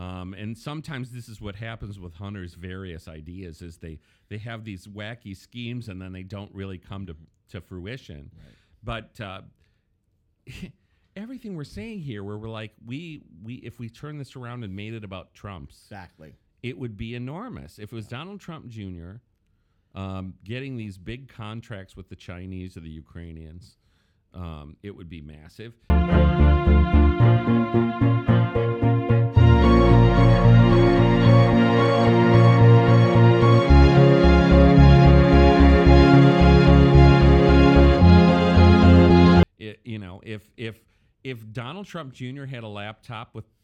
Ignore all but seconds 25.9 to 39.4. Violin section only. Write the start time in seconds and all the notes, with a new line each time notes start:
29.36 A#4 A#5
29.64 C#5 C#6
29.91 A#4 A#5
30.18 C#5 C#6
30.44 A#4 A#5
30.71 C#5 C#6
30.98 A#4 A#5
31.24 C#5 C#6
31.51 A#4 A#5
31.79 C#5 C#6
32.05 A#4 A#5
32.33 C#5 C#6
32.60 A#4 A#5
32.87 C#5 C#6
33.15 A#4 A#5
33.42 C#5 C#6
33.69 F5 G#5
33.96 C#5 F5
34.24 F5 G#5
34.50 C#5 F5
34.77 F5 G#5
35.05 C#5 F5
35.32 F5 G#5
35.59 C#5 F5
35.87 F5 G#5
36.13 C#5 F5
36.40 F5 G#5
36.67 C#5 F5
36.95 F5 G#5
37.21 C#5 F5
37.48 F5 G#5
37.75 C#5 F5
38.02 G#4 G#5
38.30 C5 F5
38.57 G#4 G#5
38.83 C5 F5
39.10 G#4 G#5
39.37 C5 F5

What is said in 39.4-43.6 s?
It, you know, if if if Donald Trump Jr. had a laptop with